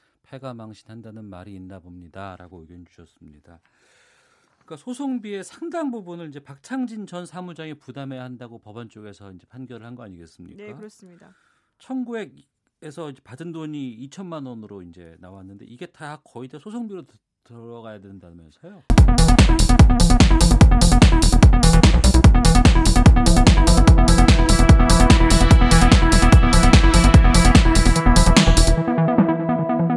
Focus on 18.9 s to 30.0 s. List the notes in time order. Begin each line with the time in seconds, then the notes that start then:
18.98 E3, kick, closed hi-hat
19.08 E1 B3
19.18 E1 E3, open hi-hat
19.28 E1 B3, closed hi-hat
19.39 F3, kick, snare, closed hi-hat
19.49 E1 E4
19.59 E1 E3, open hi-hat
19.69 E1 B3, closed hi-hat
19.79 E3, kick, closed hi-hat
19.90 D1 B3
20.00 D1 F3, open hi-hat
20.10 D1 B3, closed hi-hat
20.20 E3, kick, snare, closed hi-hat
20.30 G1 E4
20.41 G1 F3, open hi-hat
20.51 G1 B3, closed hi-hat
20.61 E3, kick, closed hi-hat
20.71 F1 B3
20.81 F1 F3, open hi-hat
20.92 F1 B3, closed hi-hat
21.02 E3, kick, snare, closed hi-hat
21.12 E1 E4
21.22 E1 E3, open hi-hat
21.32 E1 B3, closed hi-hat
21.43 E3, kick, closed hi-hat
21.53 E1 B3
21.63 E1 E3, open hi-hat
21.73 E1 E3, closed hi-hat
21.83 E4, kick, snare, closed hi-hat
21.94 B1 F3
22.04 B1 G3, open hi-hat
22.14 B1 E4, closed hi-hat
22.24 E3 E4, kick, closed hi-hat
22.34 E1 B3
22.45 E1 E3, open hi-hat
22.55 E1 B3, closed hi-hat
22.65 F3, kick, snare, closed hi-hat
22.75 E1 E4
22.85 E1 E3, open hi-hat
22.96 E1 B3, closed hi-hat
23.06 E3, kick, closed hi-hat
23.16 D1 B3
23.26 D1 F3, open hi-hat
23.36 D1 B3, closed hi-hat
23.47 E3, kick, snare, closed hi-hat
23.57 G1 E4
23.67 G1 F3, open hi-hat
23.77 G1 B3, closed hi-hat
23.88 E3, kick, closed hi-hat
23.98 F1 B3
24.08 F1 F3, open hi-hat
24.18 F1 B3, closed hi-hat
24.28 E3, kick, snare, closed hi-hat
24.39 E1 E4
24.49 E1 E3, open hi-hat
24.59 E1 B3, closed hi-hat
24.69 E3, kick, closed hi-hat
24.79 E1 B3
24.90 E1 F3, open hi-hat
25.00 E1 B3, closed hi-hat
25.10 E4, kick, snare, closed hi-hat
25.20 E1 E4
25.30 E1 E3, open hi-hat
25.41 E1 B3, closed hi-hat
25.51 E3, kick, closed hi-hat
25.61 E1 B3
25.71 E1 E3, open hi-hat
25.81 E1 B3, closed hi-hat
25.92 F3, kick, snare, closed hi-hat
26.02 E1 E4
26.12 E1 E3, open hi-hat
26.22 E1 B3, closed hi-hat
26.32 E3, kick, closed hi-hat
26.43 D1 B3
26.53 D1 F3, open hi-hat
26.63 D1 B3, closed hi-hat
26.73 E3, kick, snare, closed hi-hat
26.83 G1 E4
26.94 G1 F3, open hi-hat
27.04 G1 B3, closed hi-hat
27.14 E3, kick, closed hi-hat
27.24 F1 B3
27.34 F1 F3, open hi-hat
27.45 F1 B3, closed hi-hat
27.55 E3, kick, snare, closed hi-hat
27.65 E1 E4
27.75 E1 E3, open hi-hat
27.85 E1 B3, open hi-hat
27.96 E3, closed hi-hat
28.06 E1 B3
28.16 E1 F3, open hi-hat
28.26 E1 F3, closed hi-hat
28.37 E3, snare, closed hi-hat
28.47 E1 E3
28.57 E1 E4, open hi-hat
28.67 E1 E4, closed hi-hat
28.77 E3 E4, crash
28.88 B3
28.98 E3
29.08 B3
29.18 F3, snare
29.28 E4
29.39 E3
29.49 B3
29.59 E3
29.69 B3
29.79 F3
29.90 B3